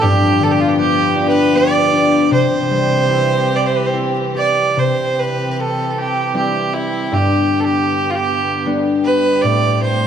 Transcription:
Already playing: harp C4 E4
0.02 harp G2, string section F3 B3 G4, fiddle G4
0.40 harp D3, fiddle A4
0.51 fiddle G4
0.60 fiddle F4
0.69 fiddle G4
0.76 harp B3, fiddle G4
1.16 harp D4
1.29 fiddle B4
1.54 harp B3, fiddle D5
1.92 harp D4
2.31 harp C3, string section E3 C4 G4, fiddle C5
2.70 harp G3
3.10 harp E4
3.51 harp G4
3.56 fiddle D5
3.66 fiddle C5
3.76 fiddle B4
3.86 fiddle C5
3.93 harp E4
4.35 harp G4, fiddle D5
4.74 harp C3, string section E3 C4 G4
4.79 fiddle C5
5.20 fiddle B4
5.51 fiddle B4
5.60 fiddle A4
5.90 fiddle A4
5.98 fiddle G4
6.34 harp G3 C4 E4, fiddle G4
6.74 fiddle E4
7.10 harp G2, string section D3 B3, fiddle G4
7.60 fiddle A4
7.65 fiddle G4
8.10 fiddle F4
8.15 fiddle G4
8.66 harp G3 B3 D4
9.05 fiddle B4
9.41 harp A2, string section C3 A3, fiddle D5
9.82 fiddle C5

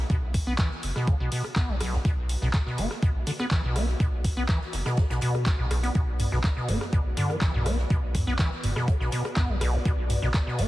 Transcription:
Already playing: ambient pad B3 F#4 B4
0.01 ambient pad D5
0.10 analog synth bass B1, acid bass B2, kick, closed hi-hat
0.34 kick, closed hi-hat, open hi-hat
0.47 analog synth bass B1, acid bass B3
0.58 acid bass E3, kick, snare, clap, closed hi-hat
0.71 snare
0.83 analog synth bass F#1, closed hi-hat, open hi-hat
0.96 acid bass B2, cross-stick, snare
1.07 acid bass D3, kick, closed hi-hat
1.20 analog synth bass B1, acid bass B2
1.32 acid bass B2, closed hi-hat, open hi-hat
1.44 cross-stick, closed hi-hat
1.56 acid bass B3, kick, snare, clap, closed hi-hat
1.69 analog synth bass B1, acid bass F#3
1.81 acid bass B1, cross-stick, closed hi-hat, open hi-hat
1.93 acid bass B2, snare
2.05 analog synth bass B1, acid bass B2, kick, closed hi-hat
2.29 closed hi-hat, open hi-hat
2.42 analog synth bass B1, acid bass B2, snare
2.53 acid bass D3, kick, snare, clap, closed hi-hat
2.66 acid bass B2, snare
2.78 analog synth bass F#1, acid bass B3, closed hi-hat, open hi-hat
2.90 cross-stick, snare
3.03 acid bass B2, kick, closed hi-hat
3.15 analog synth bass B1
3.27 acid bass D3, closed hi-hat, open hi-hat
3.39 acid bass B3, cross-stick, closed hi-hat
3.51 acid bass E3, kick, snare, clap, closed hi-hat
3.64 analog synth bass B1, acid bass B2
3.76 acid bass B3, cross-stick, snare, closed hi-hat, open hi-hat
3.88 snare
4.00 analog synth bass B1, acid bass B2, kick, closed hi-hat
4.24 kick, closed hi-hat, open hi-hat
4.37 analog synth bass B1, acid bass B3
4.48 acid bass E3, kick, snare, clap, closed hi-hat
4.61 snare
4.73 analog synth bass F#1, snare, closed hi-hat, open hi-hat
4.86 acid bass B2, cross-stick, snare, closed hi-hat
4.97 acid bass D3, kick, snare, closed hi-hat
5.10 analog synth bass B1, acid bass B2, snare, closed hi-hat
5.21 acid bass B2, closed hi-hat, open hi-hat
5.35 cross-stick, closed hi-hat
5.46 acid bass A3, kick, snare, clap, closed hi-hat
5.59 analog synth bass B1, acid bass B2
5.71 acid bass B1, cross-stick, closed hi-hat, open hi-hat
5.83 acid bass B3, snare, open hi-hat
5.95 analog synth bass B1, acid bass B2, kick, closed hi-hat
6.20 closed hi-hat, mid tom, open hi-hat
6.32 analog synth bass B1, acid bass B2, snare
6.44 acid bass D3, kick, snare, clap, closed hi-hat
6.57 acid bass B2, snare
6.68 analog synth bass F#1, acid bass B3, closed hi-hat, mid tom, open hi-hat
6.81 cross-stick, snare
6.93 acid bass B2, kick, closed hi-hat
7.05 analog synth bass B1
7.17 acid bass D3, closed hi-hat, mid tom, open hi-hat
7.30 acid bass E3, cross-stick, closed hi-hat
7.41 acid bass E3, kick, snare, clap, closed hi-hat
7.54 analog synth bass B1, acid bass B2, mid tom
7.66 acid bass B3, cross-stick, snare, closed hi-hat, open hi-hat
7.78 snare
7.90 analog synth bass B1, acid bass B2, kick, closed hi-hat
8.14 kick, closed hi-hat, mid tom, open hi-hat
8.27 analog synth bass B1, acid bass B3
8.39 acid bass E3, kick, snare, clap, closed hi-hat
8.51 snare
8.64 analog synth bass F#1, closed hi-hat, mid tom, open hi-hat
8.76 acid bass B2, cross-stick, snare
8.88 acid bass D3, kick, closed hi-hat
9.00 analog synth bass B1, acid bass B2, snare
9.12 acid bass B2, closed hi-hat, open hi-hat
9.25 cross-stick, closed hi-hat
9.36 acid bass B3, kick, snare, clap, closed hi-hat, mid tom
9.49 analog synth bass B1, acid bass F#3
9.61 acid bass B1, cross-stick, closed hi-hat, open hi-hat
9.74 acid bass B2
9.85 analog synth bass B1, acid bass B2, kick, closed hi-hat
10.10 closed hi-hat, mid tom, open hi-hat
10.22 analog synth bass B1, acid bass B2, snare
10.34 acid bass D3, kick, snare, clap, closed hi-hat
10.47 acid bass B2, snare
10.59 analog synth bass F#1, acid bass B3, closed hi-hat, mid tom, open hi-hat

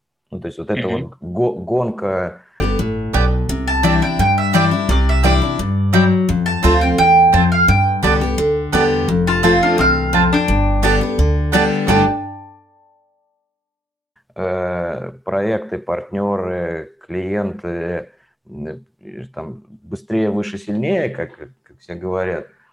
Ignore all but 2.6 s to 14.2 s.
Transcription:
Already playing: upright bass G1, steel-string acoustic guitar G2, mandolin D5
2.62 steel-string acoustic guitar B3 G4
2.79 upright bass A1, steel-string acoustic guitar A2
3.13 upright bass B1, steel-string acoustic guitar B2, mandolin B3 G4 D5 G5
3.49 upright bass C2, steel-string acoustic guitar C3
3.67 mandolin A5
3.83 steel-string acoustic guitar E3 G3 D4 E4, mandolin C4 E4 D5 G5
4.02 steel-string acoustic guitar D4 E4, mandolin G5
4.19 upright bass G2, steel-string acoustic guitar G2, mandolin G5
4.38 mandolin E5
4.53 steel-string acoustic guitar E3 G3 D4 E4, mandolin C4 E4 D5 G5
4.71 steel-string acoustic guitar D4 E4
4.89 upright bass C2, steel-string acoustic guitar C3, mandolin D5
5.09 mandolin E5
5.23 steel-string acoustic guitar E3 G3 D4 E4, mandolin C4 E4 D5 G5
5.42 steel-string acoustic guitar D4 E4
5.59 upright bass G2, steel-string acoustic guitar G2
5.93 steel-string acoustic guitar F#3, mandolin C4 E4 D5 G5
6.29 steel-string acoustic guitar F2, upright bass F2
6.46 mandolin A5
6.63 upright bass D2, steel-string acoustic guitar F3 A3 C4 F4, mandolin C4 F4 C5 A5
6.81 steel-string acoustic guitar C4 F4, mandolin G5
6.98 steel-string acoustic guitar E2, upright bass E2, mandolin G5
7.32 upright bass F2, steel-string acoustic guitar F2, mandolin C4 F4 C5 A5
7.52 mandolin F5
7.68 upright bass G2, steel-string acoustic guitar G2, mandolin G5
8.03 upright bass C2, steel-string acoustic guitar D3 G3 B3 G4, mandolin B3 G4 D5 A5
8.21 steel-string acoustic guitar B3 G4
8.38 upright bass D2, steel-string acoustic guitar D3
8.72 upright bass E2, steel-string acoustic guitar D3 G3 B3 G4, mandolin B3 G4 D5 A5
9.08 upright bass F1, steel-string acoustic guitar F2
9.27 resonator guitar played with a steel bar F4, mandolin A5
9.43 steel-string acoustic guitar F3 A3 C4 F4, mandolin C4 F4 C5 A5
9.63 resonator guitar played with a steel bar D4, mandolin F5
9.78 upright bass C2, steel-string acoustic guitar E2, resonator guitar played with a steel bar C4, mandolin F5
10.13 steel-string acoustic guitar F2, mandolin C4 F4 C5 A5
10.33 resonator guitar played with a steel bar D4, mandolin G5
10.48 upright bass G1, steel-string acoustic guitar G2
10.82 steel-string acoustic guitar D3 G3 B3 G4, mandolin B3 G4 D5 A5
11.01 steel-string acoustic guitar B3 G4
11.18 upright bass D2, steel-string acoustic guitar D3
11.52 steel-string acoustic guitar D3 G3 B3 G4, mandolin B3 G4 D5 A5
11.87 upright bass G1, steel-string acoustic guitar G2 A2 D3 G3 B3 G4, mandolin B3 G4 D5 G5 A5, resonator guitar played with a steel bar D4

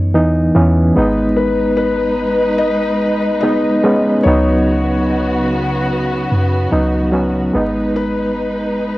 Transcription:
Already playing: 808-style bass F#2, reed electric piano D#4
0.14 808-style bass E2, reed electric piano E3 B3 D#4
0.55 808-style bass E2, reed electric piano E3 B3 C#4
0.96 808-style bass G#1, reed electric piano G#3 B3 D#4, string section G#3 D#4 B4
1.37 felt piano B4
1.77 felt piano B4
2.58 felt piano D#5
3.41 reed electric piano G#3 B3 D#4, felt piano D#5
3.84 reed electric piano G#3 B3 C#4
4.23 808-style bass C#2, string section C#3 B3 F#4, reed electric piano F#3 B3, felt piano C#5
4.28 reed electric piano D#4
6.32 808-style bass F#2
6.72 808-style bass C#2, reed electric piano F#3 B3 D#4
7.12 reed electric piano F#3 B3 C#4
7.53 808-style bass G#1, reed electric piano G#3 B3 D#4, string section G#3 D#4 B4
7.96 felt piano B4

